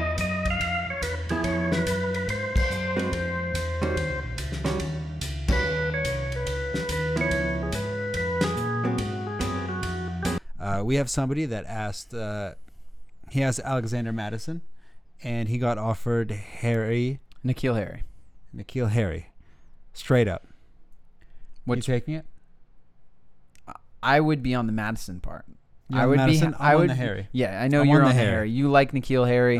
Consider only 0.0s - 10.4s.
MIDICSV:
0, 0, Header, 1, 5, 480
1, 0, Start_track
1, 0, Tempo, 419580
1, 689, Time_signature, 4, 2, 24, 8
1, 11875, End_track
2, 0, Start_track
2, 0, Title_t, "Tonewheel organ"
2, 0, Program_c, 0, 16
2, 0, Note_on_c, 0, 75, 107
2, 186, Note_off_c, 0, 75, 0
2, 237, Note_on_c, 0, 75, 92
2, 546, Note_off_c, 0, 75, 0
2, 577, Note_on_c, 0, 77, 127
2, 998, Note_off_c, 0, 77, 0
2, 1032, Note_on_c, 0, 73, 77
2, 1172, Note_off_c, 0, 73, 0
2, 1175, Note_on_c, 0, 71, 83
2, 1315, Note_off_c, 0, 71, 0
2, 1492, Note_on_c, 0, 68, 72
2, 1641, Note_off_c, 0, 68, 0
2, 1649, Note_on_c, 0, 73, 96
2, 1970, Note_on_c, 0, 71, 101
2, 1972, Note_off_c, 0, 73, 0
2, 2454, Note_off_c, 0, 71, 0
2, 2467, Note_on_c, 0, 71, 82
2, 2609, Note_off_c, 0, 71, 0
2, 2633, Note_on_c, 0, 72, 87
2, 2928, Note_off_c, 0, 72, 0
2, 2942, Note_on_c, 0, 72, 95
2, 4804, Note_off_c, 0, 72, 0
2, 6321, Note_on_c, 0, 71, 114
2, 6747, Note_off_c, 0, 71, 0
2, 6793, Note_on_c, 0, 73, 110
2, 7269, Note_off_c, 0, 73, 0
2, 7277, Note_on_c, 0, 71, 85
2, 7908, Note_off_c, 0, 71, 0
2, 7922, Note_on_c, 0, 71, 85
2, 8196, Note_off_c, 0, 71, 0
2, 8247, Note_on_c, 0, 73, 122
2, 8716, Note_off_c, 0, 73, 0
2, 8725, Note_on_c, 0, 68, 81
2, 8857, Note_off_c, 0, 68, 0
2, 8864, Note_on_c, 0, 71, 87
2, 9331, Note_off_c, 0, 71, 0
2, 9344, Note_on_c, 0, 71, 101
2, 9653, Note_on_c, 0, 68, 111
2, 9658, Note_off_c, 0, 71, 0
2, 10130, Note_on_c, 0, 66, 89
2, 10141, Note_off_c, 0, 68, 0
2, 10601, Note_on_c, 0, 68, 94
2, 10619, Note_off_c, 0, 66, 0
2, 11047, Note_off_c, 0, 68, 0
2, 11081, Note_on_c, 0, 66, 82
2, 11528, Note_off_c, 0, 66, 0
2, 11699, Note_on_c, 0, 67, 57
2, 11733, Note_off_c, 0, 67, 0
2, 11737, Note_on_c, 0, 68, 80
2, 11875, Note_off_c, 0, 68, 0
2, 11875, End_track
3, 0, Start_track
3, 0, Title_t, "Hollow-body jazz guitar"
3, 0, Program_c, 1, 26
3, 1493, Note_on_c, 1, 53, 62
3, 1503, Note_on_c, 1, 59, 74
3, 1510, Note_on_c, 1, 64, 75
3, 2099, Note_off_c, 1, 53, 0
3, 2104, Note_off_c, 1, 59, 0
3, 2108, Note_off_c, 1, 64, 0
3, 3391, Note_on_c, 1, 56, 61
3, 3392, Note_on_c, 1, 60, 63
3, 3394, Note_on_c, 1, 66, 66
3, 3406, Note_on_c, 1, 71, 72
3, 3544, Note_off_c, 1, 56, 0
3, 3545, Note_off_c, 1, 60, 0
3, 3546, Note_off_c, 1, 66, 0
3, 3552, Note_off_c, 1, 71, 0
3, 4365, Note_on_c, 1, 55, 73
3, 4366, Note_on_c, 1, 51, 70
3, 4379, Note_on_c, 1, 66, 82
3, 4383, Note_on_c, 1, 61, 73
3, 4511, Note_off_c, 1, 51, 0
3, 4511, Note_off_c, 1, 55, 0
3, 4518, Note_off_c, 1, 66, 0
3, 4520, Note_off_c, 1, 61, 0
3, 5313, Note_on_c, 1, 55, 76
3, 5316, Note_on_c, 1, 51, 65
3, 5319, Note_on_c, 1, 61, 71
3, 5326, Note_on_c, 1, 66, 69
3, 5465, Note_off_c, 1, 55, 0
3, 5466, Note_off_c, 1, 51, 0
3, 5467, Note_off_c, 1, 61, 0
3, 5471, Note_off_c, 1, 66, 0
3, 6273, Note_on_c, 1, 51, 51
3, 6280, Note_on_c, 1, 55, 53
3, 6286, Note_on_c, 1, 61, 57
3, 6290, Note_on_c, 1, 66, 52
3, 6424, Note_off_c, 1, 51, 0
3, 6428, Note_off_c, 1, 55, 0
3, 6431, Note_off_c, 1, 61, 0
3, 6433, Note_off_c, 1, 66, 0
3, 8191, Note_on_c, 1, 53, 73
3, 8202, Note_on_c, 1, 64, 74
3, 8204, Note_on_c, 1, 59, 70
3, 8806, Note_off_c, 1, 53, 0
3, 8812, Note_off_c, 1, 64, 0
3, 8813, Note_off_c, 1, 59, 0
3, 10109, Note_on_c, 1, 54, 58
3, 10120, Note_on_c, 1, 59, 69
3, 10125, Note_on_c, 1, 60, 72
3, 10263, Note_off_c, 1, 54, 0
3, 10268, Note_off_c, 1, 59, 0
3, 10270, Note_off_c, 1, 60, 0
3, 10745, Note_on_c, 1, 54, 51
3, 10754, Note_on_c, 1, 59, 60
3, 10768, Note_on_c, 1, 60, 58
3, 11039, Note_off_c, 1, 54, 0
3, 11043, Note_off_c, 1, 59, 0
3, 11050, Note_off_c, 1, 60, 0
3, 11724, Note_on_c, 1, 54, 61
3, 11735, Note_on_c, 1, 60, 64
3, 11736, Note_on_c, 1, 59, 58
3, 11875, Note_off_c, 1, 54, 0
3, 11875, Note_off_c, 1, 59, 0
3, 11875, Note_off_c, 1, 60, 0
3, 11875, End_track
4, 0, Start_track
4, 0, Title_t, "Tonewheel organ"
4, 0, Program_c, 2, 16
4, 0, Note_on_c, 2, 40, 69
4, 190, Note_off_c, 2, 40, 0
4, 201, Note_on_c, 2, 42, 89
4, 670, Note_off_c, 2, 42, 0
4, 683, Note_on_c, 2, 41, 82
4, 974, Note_off_c, 2, 41, 0
4, 988, Note_on_c, 2, 41, 37
4, 1074, Note_off_c, 2, 41, 0
4, 1166, Note_on_c, 2, 40, 80
4, 1448, Note_off_c, 2, 40, 0
4, 1461, Note_on_c, 2, 40, 38
4, 1549, Note_off_c, 2, 40, 0
4, 1646, Note_on_c, 2, 41, 79
4, 2112, Note_off_c, 2, 41, 0
4, 2127, Note_on_c, 2, 42, 90
4, 2592, Note_off_c, 2, 42, 0
4, 2607, Note_on_c, 2, 44, 79
4, 2900, Note_off_c, 2, 44, 0
4, 2925, Note_on_c, 2, 44, 42
4, 3007, Note_off_c, 2, 44, 0
4, 3084, Note_on_c, 2, 42, 84
4, 3550, Note_off_c, 2, 42, 0
4, 3569, Note_on_c, 2, 41, 80
4, 4032, Note_off_c, 2, 41, 0
4, 4047, Note_on_c, 2, 40, 85
4, 4512, Note_off_c, 2, 40, 0
4, 4525, Note_on_c, 2, 39, 86
4, 4680, Note_off_c, 2, 39, 0
4, 4683, Note_on_c, 2, 37, 56
4, 4840, Note_on_c, 2, 34, 61
4, 4844, Note_off_c, 2, 37, 0
4, 4991, Note_off_c, 2, 34, 0
4, 5003, Note_on_c, 2, 37, 79
4, 5469, Note_off_c, 2, 37, 0
4, 5479, Note_on_c, 2, 39, 72
4, 5947, Note_off_c, 2, 39, 0
4, 5965, Note_on_c, 2, 37, 88
4, 6430, Note_off_c, 2, 37, 0
4, 6442, Note_on_c, 2, 39, 81
4, 6908, Note_off_c, 2, 39, 0
4, 6913, Note_on_c, 2, 36, 78
4, 7383, Note_off_c, 2, 36, 0
4, 7400, Note_on_c, 2, 37, 80
4, 7688, Note_off_c, 2, 37, 0
4, 7702, Note_on_c, 2, 37, 33
4, 7788, Note_off_c, 2, 37, 0
4, 7880, Note_on_c, 2, 39, 87
4, 8347, Note_off_c, 2, 39, 0
4, 8353, Note_on_c, 2, 37, 75
4, 8824, Note_off_c, 2, 37, 0
4, 8838, Note_on_c, 2, 44, 88
4, 9306, Note_off_c, 2, 44, 0
4, 9310, Note_on_c, 2, 41, 80
4, 9782, Note_off_c, 2, 41, 0
4, 9788, Note_on_c, 2, 46, 87
4, 10261, Note_off_c, 2, 46, 0
4, 10279, Note_on_c, 2, 44, 88
4, 10748, Note_off_c, 2, 44, 0
4, 10756, Note_on_c, 2, 42, 90
4, 11226, Note_off_c, 2, 42, 0
4, 11245, Note_on_c, 2, 41, 75
4, 11709, Note_off_c, 2, 41, 0
4, 11723, Note_on_c, 2, 41, 90
4, 11875, Note_off_c, 2, 41, 0
4, 11875, End_track
5, 0, Start_track
5, 0, Title_t, "Drums"
5, 203, Note_on_c, 9, 44, 61
5, 203, Note_on_c, 9, 51, 70
5, 204, Note_on_c, 9, 36, 25
5, 318, Note_off_c, 9, 36, 0
5, 318, Note_off_c, 9, 44, 0
5, 318, Note_off_c, 9, 51, 0
5, 519, Note_on_c, 9, 36, 40
5, 520, Note_on_c, 9, 51, 47
5, 634, Note_off_c, 9, 36, 0
5, 634, Note_off_c, 9, 51, 0
5, 687, Note_on_c, 9, 36, 23
5, 694, Note_on_c, 9, 51, 62
5, 801, Note_off_c, 9, 36, 0
5, 808, Note_off_c, 9, 51, 0
5, 1165, Note_on_c, 9, 36, 26
5, 1172, Note_on_c, 9, 44, 55
5, 1172, Note_on_c, 9, 51, 70
5, 1279, Note_off_c, 9, 36, 0
5, 1286, Note_off_c, 9, 44, 0
5, 1286, Note_off_c, 9, 51, 0
5, 1478, Note_on_c, 9, 51, 46
5, 1592, Note_off_c, 9, 51, 0
5, 1645, Note_on_c, 9, 36, 26
5, 1647, Note_on_c, 9, 51, 59
5, 1759, Note_off_c, 9, 36, 0
5, 1761, Note_off_c, 9, 51, 0
5, 1965, Note_on_c, 9, 38, 57
5, 2080, Note_off_c, 9, 38, 0
5, 2127, Note_on_c, 9, 36, 22
5, 2135, Note_on_c, 9, 44, 69
5, 2135, Note_on_c, 9, 51, 80
5, 2241, Note_off_c, 9, 36, 0
5, 2249, Note_off_c, 9, 44, 0
5, 2249, Note_off_c, 9, 51, 0
5, 2452, Note_on_c, 9, 51, 46
5, 2567, Note_off_c, 9, 51, 0
5, 2608, Note_on_c, 9, 36, 18
5, 2616, Note_on_c, 9, 51, 56
5, 2722, Note_off_c, 9, 36, 0
5, 2731, Note_off_c, 9, 51, 0
5, 2925, Note_on_c, 9, 36, 81
5, 2936, Note_on_c, 9, 49, 64
5, 3039, Note_off_c, 9, 36, 0
5, 3050, Note_off_c, 9, 49, 0
5, 3098, Note_on_c, 9, 44, 59
5, 3213, Note_off_c, 9, 44, 0
5, 3423, Note_on_c, 9, 51, 50
5, 3538, Note_off_c, 9, 51, 0
5, 3572, Note_on_c, 9, 36, 24
5, 3579, Note_on_c, 9, 51, 61
5, 3686, Note_off_c, 9, 36, 0
5, 3694, Note_off_c, 9, 51, 0
5, 4051, Note_on_c, 9, 36, 22
5, 4061, Note_on_c, 9, 44, 65
5, 4061, Note_on_c, 9, 51, 74
5, 4166, Note_off_c, 9, 36, 0
5, 4175, Note_off_c, 9, 44, 0
5, 4175, Note_off_c, 9, 51, 0
5, 4378, Note_on_c, 9, 51, 46
5, 4492, Note_off_c, 9, 51, 0
5, 4533, Note_on_c, 9, 36, 19
5, 4544, Note_on_c, 9, 51, 63
5, 4647, Note_off_c, 9, 36, 0
5, 4658, Note_off_c, 9, 51, 0
5, 5008, Note_on_c, 9, 36, 22
5, 5010, Note_on_c, 9, 44, 47
5, 5010, Note_on_c, 9, 51, 76
5, 5123, Note_off_c, 9, 36, 0
5, 5125, Note_off_c, 9, 44, 0
5, 5125, Note_off_c, 9, 51, 0
5, 5172, Note_on_c, 9, 38, 31
5, 5286, Note_off_c, 9, 38, 0
5, 5328, Note_on_c, 9, 51, 48
5, 5329, Note_on_c, 9, 38, 44
5, 5442, Note_off_c, 9, 51, 0
5, 5444, Note_off_c, 9, 38, 0
5, 5485, Note_on_c, 9, 36, 20
5, 5487, Note_on_c, 9, 51, 59
5, 5600, Note_off_c, 9, 36, 0
5, 5601, Note_off_c, 9, 51, 0
5, 5963, Note_on_c, 9, 36, 18
5, 5964, Note_on_c, 9, 44, 59
5, 5964, Note_on_c, 9, 51, 75
5, 6078, Note_off_c, 9, 36, 0
5, 6078, Note_off_c, 9, 44, 0
5, 6078, Note_off_c, 9, 51, 0
5, 6273, Note_on_c, 9, 49, 76
5, 6277, Note_on_c, 9, 36, 76
5, 6387, Note_off_c, 9, 49, 0
5, 6392, Note_off_c, 9, 36, 0
5, 6917, Note_on_c, 9, 44, 54
5, 6917, Note_on_c, 9, 51, 74
5, 6919, Note_on_c, 9, 36, 25
5, 7032, Note_off_c, 9, 44, 0
5, 7032, Note_off_c, 9, 51, 0
5, 7034, Note_off_c, 9, 36, 0
5, 7230, Note_on_c, 9, 51, 44
5, 7344, Note_off_c, 9, 51, 0
5, 7397, Note_on_c, 9, 36, 20
5, 7397, Note_on_c, 9, 51, 63
5, 7511, Note_off_c, 9, 36, 0
5, 7511, Note_off_c, 9, 51, 0
5, 7714, Note_on_c, 9, 38, 51
5, 7828, Note_off_c, 9, 38, 0
5, 7879, Note_on_c, 9, 36, 21
5, 7880, Note_on_c, 9, 44, 57
5, 7880, Note_on_c, 9, 51, 75
5, 7994, Note_off_c, 9, 36, 0
5, 7995, Note_off_c, 9, 44, 0
5, 7995, Note_off_c, 9, 51, 0
5, 8202, Note_on_c, 9, 51, 49
5, 8317, Note_off_c, 9, 51, 0
5, 8360, Note_on_c, 9, 36, 18
5, 8365, Note_on_c, 9, 51, 57
5, 8474, Note_off_c, 9, 36, 0
5, 8479, Note_off_c, 9, 51, 0
5, 8835, Note_on_c, 9, 44, 69
5, 8835, Note_on_c, 9, 51, 71
5, 8837, Note_on_c, 9, 36, 19
5, 8950, Note_off_c, 9, 44, 0
5, 8950, Note_off_c, 9, 51, 0
5, 8951, Note_off_c, 9, 36, 0
5, 9310, Note_on_c, 9, 51, 64
5, 9314, Note_on_c, 9, 36, 18
5, 9424, Note_off_c, 9, 51, 0
5, 9428, Note_off_c, 9, 36, 0
5, 9621, Note_on_c, 9, 38, 74
5, 9621, Note_on_c, 9, 51, 66
5, 9735, Note_off_c, 9, 38, 0
5, 9735, Note_off_c, 9, 51, 0
5, 9798, Note_on_c, 9, 44, 56
5, 9913, Note_off_c, 9, 44, 0
5, 10276, Note_on_c, 9, 51, 61
5, 10277, Note_on_c, 9, 36, 21
5, 10391, Note_off_c, 9, 36, 0
5, 10391, Note_off_c, 9, 51, 0
5, 10759, Note_on_c, 9, 36, 25
5, 10761, Note_on_c, 9, 44, 54
5, 10761, Note_on_c, 9, 51, 76
5, 10873, Note_off_c, 9, 36, 0
5, 10876, Note_off_c, 9, 44, 0
5, 10876, Note_off_c, 9, 51, 0
5, 11244, Note_on_c, 9, 36, 22
5, 11244, Note_on_c, 9, 51, 65
5, 11358, Note_off_c, 9, 36, 0
5, 11358, Note_off_c, 9, 51, 0
5, 11724, Note_on_c, 9, 36, 20
5, 11725, Note_on_c, 9, 44, 66
5, 11725, Note_on_c, 9, 51, 69
5, 11838, Note_off_c, 9, 36, 0
5, 11839, Note_off_c, 9, 44, 0
5, 11839, Note_off_c, 9, 51, 0
5, 11875, End_track
0, 0, End_of_file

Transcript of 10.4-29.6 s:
Uh, we have somebody that asked, uh, he has Alexander Mattison, and he got offered Harry, N'Keal Harry. N'Keal Harry, straight up. Which you taking it? I would be on the Mattison part. You're I would Mattison? be. I'm I on would the Harry. Yeah, I know I'm you're on on the the Harry. Harry. You like N'Keal Harry.